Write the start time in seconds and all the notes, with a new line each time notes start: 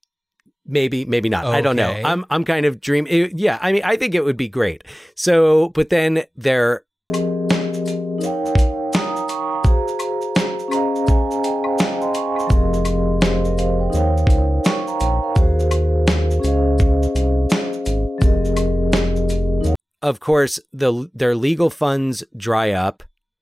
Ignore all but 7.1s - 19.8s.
Already playing: F3 C4 G4 G#4 A#4 D#5
7.14 closed hi-hat, high woodblock, maracas, shaker
7.49 snare, maracas, shaker
7.73 shaker
7.86 closed hi-hat, maracas, shaker
8.18 D#4 A#4 C#5, maracas
8.23 F5 G5, shaker
8.46 shaker
8.55 kick, closed hi-hat, maracas, shaker
8.93 A#5 D#6, snare, maracas, shaker
9.16 shaker
9.28 G5 C#6, closed hi-hat, maracas, shaker
9.51 F5 A#5
9.63 F#4 G#4, kick, maracas, shaker
9.67 C5
9.88 shaker
9.99 closed hi-hat, high woodblock, maracas, shaker
10.21 shaker
10.35 snare, maracas, shaker
10.59 shaker
10.68 C#4 G#4, high woodblock, maracas
10.72 C5 D#5 A#5, closed hi-hat, shaker
10.76 F5
10.95 shaker
11.07 G#5, kick, maracas, shaker
11.31 shaker
11.44 G#4 D#5 G5, closed hi-hat, maracas, shaker
11.64 C5 F5, high woodblock
11.78 F5 G#5, snare, shaker, maracas
12.01 D#5 F5 C6, shaker
12.14 C#6, closed hi-hat, maracas, shaker
12.36 F5 C6, high woodblock, shaker
12.47 F3 C4 G4, kick, maracas
12.51 F1 G#4 A#4 D#5, shaker
12.73 shaker
12.85 closed hi-hat, high woodblock, maracas, shaker
13.21 G4 C5, snare, maracas, shaker
13.44 A#4 D#5, shaker
13.58 C5 F5, closed hi-hat, maracas, shaker
13.80 C5 G5
13.90 D#4 A#4 C#5, maracas
13.94 D#2 F5 G5, shaker
14.17 shaker
14.27 C#2, kick, closed hi-hat, maracas, shaker
14.64 G5 C#6, snare, shaker, maracas
14.87 F5 A#5, shaker
15.00 A#1 C#5 G5, closed hi-hat, maracas, shaker
15.23 A#4 F5
15.35 D#2 F#4 G#4 C5, kick, maracas, shaker
15.59 shaker
15.71 closed hi-hat, high woodblock, maracas, shaker
16.07 snare, maracas, shaker
16.30 shaker
16.40 C#4 G#4 C5, maracas
16.44 C#2 D#5 F5, closed hi-hat, shaker
16.78 kick, maracas, shaker
17.03 shaker
17.15 C2, closed hi-hat, maracas, shaker
17.50 snare, maracas, shaker
17.73 shaker
17.85 G#1, closed hi-hat, maracas, shaker
18.18 F1 F3 C4 G4, kick, maracas
18.23 G#4 A#4 D#5, shaker
18.45 shaker
18.56 closed hi-hat, high woodblock, maracas, shaker
18.92 snare, maracas, shaker
19.16 shaker
19.29 closed hi-hat, maracas, shaker
19.61 D#2 D#4 A#4, maracas
19.65 C#5 F5 F#5, shaker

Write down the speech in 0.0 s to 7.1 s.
Maybe maybe not. I don't know. I'm i'm kind of dream it- yeah i mean i think it would be great. So but then there